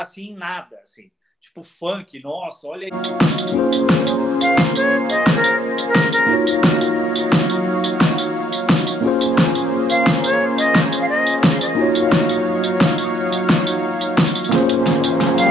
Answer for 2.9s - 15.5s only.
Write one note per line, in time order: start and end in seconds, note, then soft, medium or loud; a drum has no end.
2.90 3.53 F#3 medium
2.90 3.51 A#3 medium
2.90 3.53 D#4 medium
2.90 3.53 F4 medium
2.90 3.54 F#4 medium
2.90 3.53 C#5 medium
2.90 3.55 C#5 medium
2.90 3.53 F5 medium
3.04 tambourine medium
3.21 snare loud
3.30 tambourine soft
3.38 tambourine medium
3.47 tambourine soft
3.52 6.25 A#3 medium
3.52 6.27 A#3 medium
3.52 6.27 C#4 medium
3.52 6.28 F4 medium
3.52 6.27 G#4 medium
3.52 6.27 C5 medium
3.57 6.28 G#4 medium
3.57 6.29 C5 medium
3.72 tambourine medium
3.90 snare loud
4.07 tambourine medium
4.41 4.62 F5 medium
4.41 tambourine medium
4.58 snare loud
4.75 4.96 C#5 medium
4.75 tambourine medium
5.10 5.30 D#5 medium
5.10 tambourine medium
5.27 snare loud
5.36 5.56 A#4 medium
5.44 tambourine medium
5.78 tambourine medium
5.87 6.11 A#4 medium
5.95 snare loud
6.12 6.33 A#4 medium
6.12 tambourine medium
6.27 9.01 F#3 medium
6.27 9.00 A#3 medium
6.27 9.01 D#4 medium
6.27 9.02 F4 medium
6.27 9.01 C#5 medium
6.27 9.01 F5 medium
6.31 9.03 F#4 medium
6.31 9.04 C#5 medium
6.47 tambourine medium
6.64 snare loud
6.81 tambourine medium
7.15 tambourine medium
7.33 snare loud
7.50 tambourine medium
7.84 tambourine medium
8.01 snare loud
8.18 tambourine medium
8.52 tambourine medium
8.69 snare loud
8.79 tambourine soft
8.87 tambourine medium
9.01 11.74 A#3 medium
9.01 11.75 A#3 medium
9.01 11.76 C#4 medium
9.01 11.76 F4 medium
9.01 11.75 G#4 medium
9.01 11.75 C5 medium
9.06 11.77 G#4 medium
9.06 11.78 C5 medium
9.21 tambourine medium
9.38 snare loud
9.55 tambourine soft
9.90 10.10 F5 medium
9.90 tambourine medium
10.07 snare loud
10.24 10.45 C#5 medium
10.24 tambourine medium
10.58 10.79 D#5 medium
10.58 tambourine medium
10.75 snare loud
10.92 tambourine medium
11.01 11.08 F5 medium
11.09 11.36 D#5 medium
11.27 tambourine medium
11.44 snare loud
11.61 tambourine medium
11.75 14.49 F#3 medium
11.75 14.48 A#3 medium
11.75 14.50 D#4 medium
11.75 14.51 F4 medium
11.75 14.50 C#5 medium
11.75 14.50 F5 medium
11.80 14.51 F#4 medium
11.80 14.52 C#5 medium
11.95 tambourine medium
12.12 snare loud
12.29 tambourine medium
12.64 tambourine medium
12.81 snare loud
12.98 tambourine medium
13.32 tambourine medium
13.50 snare loud
13.67 tambourine medium
14.01 tambourine medium
14.18 snare loud
14.27 tambourine soft
14.35 tambourine medium
14.44 tambourine soft
14.49 15.43 A#3 medium
14.49 15.51 A#3 medium
14.49 15.44 C#4 medium
14.49 15.51 C#4 medium
14.49 15.45 F4 medium
14.49 15.51 G#4 medium
14.49 15.51 C5 medium
14.49 snare soft
14.49 closed hi-hat medium
14.49 riser medium
14.54 15.46 G#4 medium
14.54 15.47 C5 medium
14.69 closed hi-hat medium
14.69 tambourine medium
14.87 snare soft
14.87 closed hi-hat medium
15.04 closed hi-hat medium
15.04 tambourine medium
15.21 snare soft
15.21 closed hi-hat medium
15.38 15.51 F5 medium
15.38 closed hi-hat medium
15.38 tambourine medium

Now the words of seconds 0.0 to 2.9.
assim em nada, assim. Tipo, funk, nossa, olha a